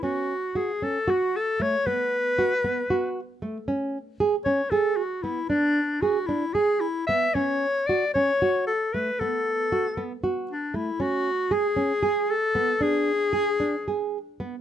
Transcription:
X:1
M:7/8
L:1/8
Q:1/4=115
K:Bdor
V:1 name="Clarinet"
F2 G A F A c | B6 z | z3 c A F E | D2 F E G E e |
c2 d c2 A B | A4 z D E | F2 G3 A2 | G4- G z2 |]
V:2 name="Nylon-string guitar"
C2 F C F2 A, | B,2 F B, F2 A, | C2 G C G2 B, | D2 G D G2 B, |
C2 F C F2 A, | B,2 F B, F2 A, | C2 G C G2 B, | D2 G D G2 B, |]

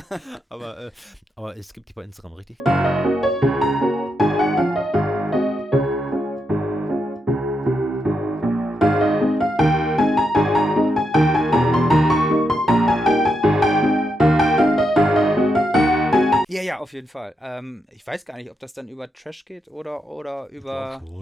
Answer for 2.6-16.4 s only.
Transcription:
X:1
M:2/4
L:1/16
Q:1/4=78
K:Db
V:1 name="Honky-tonk piano"
f e2 d2 b3 | a g f e f2 e2 | d8- | d6 z2 |
[K:Ab] f e2 f g2 a b | a b2 a g a b c' | b d'2 c' b a g a- | a g3 f g f e |
f e2 f _g2 a b |]
V:2 name="Honky-tonk piano" clef=bass
[G,,,G,,]2 [B,DG]2 [D,,D,]2 [B,DG]2 | [A,,,A,,]2 [F,DF]2 [A,,,A,,]2 [A,CG]2 | [D,,D,]2 [A,DF]2 [A,,,A,,]2 [A,DF]2 | [D,,D,]2 [C,,C,]2 [A,,,A,,]2 [B,,,B,,]2 |
[K:Ab] [A,,,A,,]2 [A,CE]2 [E,,E,]2 [A,CE]2 | [A,,,A,,]2 [A,CE]2 [E,,E,]2 [_F,,,_F,,]2 | [E,,E,]2 [G,B,E]2 [B,,,B,,]2 [G,B,E]2 | [A,,,A,,]2 [A,CE]2 [E,,E,]2 [A,CE]2 |
[A,,,A,,]2 [A,C_G]2 [E,,E,]2 [A,CG]2 |]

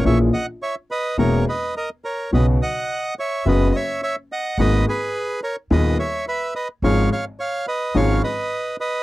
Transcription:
X:1
M:4/4
L:1/8
Q:1/4=106
K:B
V:1 name="Bandoneon"
[ce] [df] [ce] [Bd] [Ac] [Bd] [Ad] [Ac] | [Bd] [df]2 [ce] [Bd] [ce] [ce] [df] | [Bd] [GB]2 [Ac] [Bd] [ce] [Be] [Bd] | [c^e] [ce] [ce] [Bd] [ce] [Bd]2 [Bd] |]
V:2 name="Grand piano" clef=bass
[A,,,A,,E,A,CG] z3 [E,,,E,,E,A,CG] z3 | [B,,,B,,C,F,B,F] z3 [F,,,F,,C,F,B,F] z3 | [G,,,G,,D,A,B,G] z3 [D,,,D,,D,A,B,G] z3 | [G,,,G,,^E,G,CG] z3 [G,,,G,,E,G,CG] z3 |]
V:3 name="Upright bass" clef=bass
A,,, z3 E,,, z3 | B,,, z3 F,,, z3 | G,,, z3 D,, z3 | G,,, z3 G,,, z3 |]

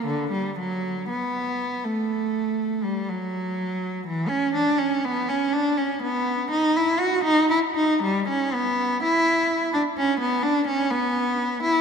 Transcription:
X:1
M:4/4
L:1/16
Q:1/4=61
K:Bm
V:1 name="Cello"
D, G, F,2 B,3 A,4 G, F,4 | E, C D C B, C D C B,2 ^D E F D E D | G, C B,2 E3 D C B, D C B,3 E |]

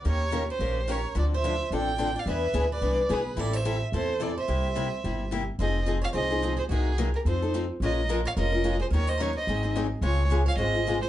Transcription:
X:1
M:4/4
L:1/8
Q:"Swing" 1/4=216
K:C
V:1 name="Violin"
^c3 ^B3 c2 | d e3 g3 f | e3 d3 B2 | d e2 z c2 d e- |
e6 z2 | [K:Fm] e2 z f e3 c | A2 z B c2 z2 | e2 z f e3 c |
d e d e3 z2 | d2 z f e3 c |]
V:2 name="Steel-string acoustic guitar"
^A3 G3 A2 | A c3 d3 d | B3 B3 ^G2 | A c2 z A2 A c- |
c6 z2 | [K:Fm] c2 z d c3 A | _G2 z =G =A2 z2 | B2 z d B3 A |
B c B c3 z2 | A2 z d c3 A |]
V:3 name="Steel-string acoustic guitar"
[^D,^A,^CG^A] z [D,A,CGA] z [D,A,CGA] z [D,A,CGA] z | [D,F,CDA] z [D,F,CDA] z [D,F,CDA] z [D,F,CDA] z | [E,B,D^G] z [E,B,DG] z [E,B,DG] z [E,B,DG] z | [E,G,CEA] z [E,G,CEA] z [E,G,CEA] z [E,G,CEA] z |
[C,G,_B,EG] z [C,G,B,EG] z [C,G,B,EG] z [C,G,B,EG] z | [K:Fm] [F,CEA] z [F,CEA] z [F,CEA] [CEA] [F,CEA] z | [C,_G,B,EB] z [C,G,B,EB] z [F,CE=A] [CEA] [F,CEA] z | [F,A,DFB] z [F,A,DFB] z [F,A,DFB] [DFB] [F,A,DFB] z |
[E,_G,DEB] z [E,G,DEB] z [E,G,CEA] [CEA] [E,G,CEA] z | [D,A,CFA] z [D,A,CFA] z [D,A,CFA] [CFA] [D,A,CFA] z |]
V:4 name="Upright bass" clef=bass
^D,,4 ^A,,,4 | D,,4 A,,,4 | E,,2 D,,2 C,,2 B,,,2 | A,,,4 E,,4 |
C,,4 G,,,4 | [K:Fm] F,,,4 C,,4 | C,,4 F,,4 | B,,,4 F,,,4 |
E,,4 A,,,4 | D,,4 A,,,4 |]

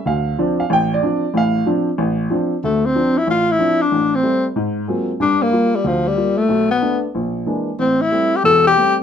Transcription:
X:1
M:4/4
L:1/8
Q:"Swing" 1/4=186
K:Dm
V:1 name="Tenor saxophone"
z8 | z8 | A, C2 E F E2 D- | D C2 z4 z |
D B,2 G, F, G,2 A,- | A, =B,2 z4 z | C E2 G A G2 z |]
V:2 name="Grand piano"
f2 z f g d3 | f2 z6 | z8 | z8 |
z8 | z8 | z8 |]
V:3 name="Grand piano" clef=bass
D,,2 [F,CD] z A,,,2 [F,CD] z | [A,,,A,,]2 [F,CD] z A,,,2 [F,CD] z | D,,2 [F,CD] z A,,,2 [F,CD] z | A,,,2 [G,A,C] z ^G,,2 [^F,^G,^A,^B,^E] z |
[G,,G,]2 [G,B,F] z D,,2 [G,B,F] z | =B,,,2 [A,=B,D] z _B,,,2 [E,_A,_B,D] z | A,,,2 [G,A,C] z [E,,,E,,]2 [G,A,C] z |]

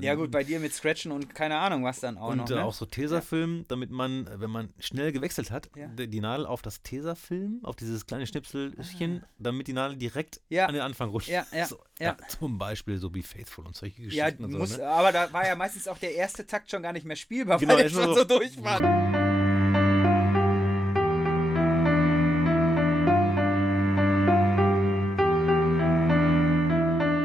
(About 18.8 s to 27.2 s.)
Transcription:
X:1
M:7/8
L:1/8
Q:1/4=99
K:Ephr
V:1 name="Grand piano"
F D2 D F G2 | G G E D2 E D | F D2 D F G2 | G G E D2 E D |]
V:2 name="Cello" clef=bass
G,,6- G,, | E,,6- E,, | G,,6- G,, | E,,6- E,, |]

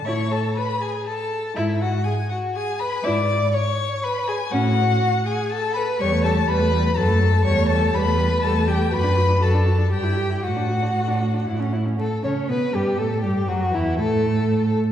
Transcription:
X:1
M:3/4
L:1/16
Q:1/4=121
K:A
V:1 name="Violin"
c'2 a2 b2 g2 a4 | e2 f2 g2 f2 g2 b2 | d'4 c'4 b2 g2 | f6 g2 a2 b2 |
[K:Amix] c'2 a2 b4 a4 | c'2 a2 b4 a2 g2 | b4 a4 g4 | f8- f2 z2 |
A2 c2 B2 G2 A2 G2 | F2 E2 A6 z2 |]
V:2 name="Violin"
c2 A2 B2 G2 A4 | E2 F2 G2 F2 G2 B2 | d4 c4 B2 G2 | F6 G2 A2 B2 |
[K:Amix] c2 A2 B4 A4 | c2 A2 B4 A2 G2 | B4 A4 G4 | F8- F2 z2 |
A2 c2 B2 G2 A2 G2 | F2 E2 A6 z2 |]
V:3 name="Viola"
E2 z8 z2 | E2 z8 z2 | E2 z8 z2 | C2 z8 z2 |
[K:Amix] G, A, G, A, G, A, G, A, F, A, F, A, | G, A, G, A, G, A, G, A, G, A, G, A, | F D F D F D F D G E G E | F D F D F D F D E C E C |
A,2 C2 B,2 G,2 A,2 G,2 | F,2 E,2 A,6 z2 |]
V:4 name="Cello" clef=bass
A,,4 z8 | G,,4 z8 | G,,4 z8 | A,,4 z8 |
[K:Amix] E,,4 E,,4 F,,4 | E,,4 E,,4 E,,4 | F,,4 F,,4 G,,4 | A,,4 A,,4 A,,4 |
A,,2 C,2 B,,2 G,,2 A,,2 G,,2 | F,,2 E,,2 A,,6 z2 |]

